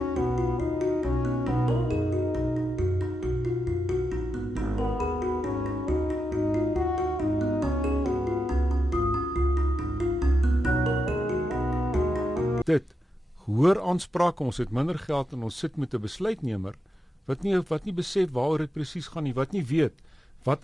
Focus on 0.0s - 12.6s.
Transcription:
Already playing: C#4
0.16 B1 B3 F#4
0.38 F4
0.59 D#2 D#4 F4
0.81 F#4
1.03 B1 C#4 D#4
1.25 B3
1.47 B1 B3 D#4
1.68 D#4 A#4
1.77 F4
1.85 D#4
1.91 F#2 G#4
2.12 F#4
2.35 B1 D#4
2.56 D#4
2.79 F#2 F#4
3.01 D#4
3.23 B1 F#4
3.45 F4
3.67 F#2 F4
3.89 B1 F#4
4.12 A#1 D#4
4.33 G#1 B3
4.55 G#1 D#4
4.78 B3 A#4
4.99 D#2 G#4 B5
5.22 F#4
5.44 G#1 C#4 D#4
5.66 D#4
5.88 D#2 D#4 F#4
6.10 D#4
6.32 G#1 D#4 F#4
6.54 F4
6.75 D#2 F4 F#4
6.98 F#4
7.20 G#1 D#4
7.41 B3
7.62 C#2 C#4
7.84 G#4
8.05 G#1 B3 F#4
8.27 F4
8.49 C#2 C#4
8.71 C#4
8.92 G#1 F4 D#6
9.14 C#4
9.36 C#2 F4
9.57 D#4
9.79 G#1 D#4
10.00 F4
10.21 C#2 C#4
10.43 B3
10.64 B1 F#3 D#4 F#6
10.86 A#4
11.07 D#2 G#3 G#4
11.29 F#4
11.51 B1 B3 D#4
11.73 D#4
11.94 D#2 G#3 F#4
12.16 D#4
12.36 B1 A#3 F#4
12.58 F4

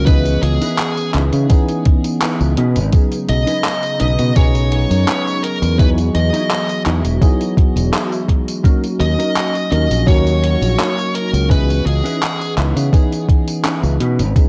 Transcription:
Already playing: C#2
0.05 E3 B3 C#4 D#4 E4 G#4 B4 D#5, kick, closed hi-hat, tambourine
0.26 closed hi-hat, tambourine
0.42 C#2 G#4, muted clean electric guitar stroke, closed hi-hat
0.61 C#4 D#4 E4 B4, closed hi-hat, tambourine
0.79 clap, closed hi-hat, tambourine
0.97 muted clean electric guitar stroke, closed hi-hat, tambourine
1.14 C#2 C#4 D#4 E4 B4, clap, closed hi-hat
1.33 C#3, closed hi-hat, tambourine
1.49 E3 B3 C#4 D#4 G#4, kick, closed hi-hat, tambourine
1.69 closed hi-hat, tambourine
1.85 kick, closed hi-hat
2.04 closed hi-hat, tambourine
2.21 C#4 D#4 E4 B4, clap, closed hi-hat, tambourine
2.40 C#2, tambourine
2.57 B2 C#3 G#3 C#4 D#4 G#4 B4, closed hi-hat
2.76 G#1, closed hi-hat, tambourine
2.92 F#3 B3 C#4 D#4 G#4, kick, closed hi-hat, tambourine
3.12 closed hi-hat, tambourine
3.28 B1 D#5, muted clean electric guitar stroke, closed hi-hat
3.46 C#4 D#4 G#4 B4, closed hi-hat, tambourine
3.64 clap, closed hi-hat, tambourine
3.83 muted clean electric guitar stroke, closed hi-hat, tambourine
3.99 B1 C#4 D#4 G#4 B4 D#5, closed hi-hat
4.19 B2, closed hi-hat, tambourine
4.35 B1 F#3 B3 C#4 D#4 G#4 C#5, kick, closed hi-hat, tambourine
4.55 closed hi-hat, tambourine
4.72 closed hi-hat
4.90 F#2, closed hi-hat, tambourine
5.07 C#4 D#4 G#4 B4, clap, closed hi-hat, tambourine
5.27 tambourine
5.43 A#4, closed hi-hat
5.62 E2, closed hi-hat, tambourine
5.77 E3 F#3 B3 D#4 E4 F#4 G#4 B4 D#5, kick, closed hi-hat, tambourine
5.98 closed hi-hat, tambourine
6.14 E2 D#5, muted clean electric guitar stroke, closed hi-hat
6.33 D#4 E4 F#4 G#4, closed hi-hat, tambourine
6.51 clap, closed hi-hat, tambourine
6.69 muted clean electric guitar stroke, closed hi-hat, tambourine
6.85 E2 D#4 E4 F#4 G#4, clap, closed hi-hat
7.05 E1, closed hi-hat, tambourine
7.21 F#3 B3 D#4 E4 G#4, kick, closed hi-hat, tambourine
7.41 closed hi-hat, tambourine
7.57 kick, closed hi-hat
7.76 E1, closed hi-hat, tambourine
7.92 D#4 E4 F#4 G#4, clap, closed hi-hat, tambourine
8.12 tambourine
8.29 kick, closed hi-hat
8.48 closed hi-hat, tambourine
8.63 F#3 A#3 C#4 D#4 F#4 A#4, kick, closed hi-hat, tambourine
8.84 closed hi-hat, tambourine
9.00 D#2 D#5, muted clean electric guitar stroke, closed hi-hat
9.18 C#4 D#4 F#4 A#4, closed hi-hat, tambourine
9.37 clap, closed hi-hat, tambourine
9.54 muted clean electric guitar stroke, closed hi-hat, tambourine
9.71 D#2 C#4 D#4 F#4 A#4 D#5, closed hi-hat
9.90 A#1, closed hi-hat, tambourine
10.06 D#2 F#3 A#3 C#4 D#4 F#4 C#5, kick, closed hi-hat, tambourine
10.27 closed hi-hat, tambourine
10.44 closed hi-hat
10.62 A#1, closed hi-hat, tambourine
10.78 C#4 D#4 F#4 A#4, clap, closed hi-hat, tambourine
10.98 tambourine
11.15 A#4, closed hi-hat
11.33 C#2, closed hi-hat, tambourine
11.48 E3 B3 C#4 D#4 E4 G#4 B4 D#5, kick, closed hi-hat, tambourine
11.70 closed hi-hat, tambourine
11.85 C#2 G#4, muted clean electric guitar stroke, closed hi-hat
12.04 C#4 D#4 E4 B4, closed hi-hat, tambourine
12.23 clap, closed hi-hat, tambourine
12.40 muted clean electric guitar stroke, closed hi-hat, tambourine
12.57 C#2 C#4 D#4 E4 B4, clap, closed hi-hat
12.76 C#3, closed hi-hat, tambourine
12.92 E3 B3 C#4 D#4 G#4, kick, closed hi-hat, tambourine
13.13 closed hi-hat, tambourine
13.29 kick, closed hi-hat
13.48 closed hi-hat, tambourine
13.64 C#4 D#4 E4 B4, clap, closed hi-hat, tambourine
13.83 C#2, tambourine
14.00 B2 C#3 G#3 C#4 D#4 G#4 B4, closed hi-hat
14.19 G#1, closed hi-hat, tambourine
14.35 F#3 B3 C#4 D#4 G#4, kick, closed hi-hat, tambourine

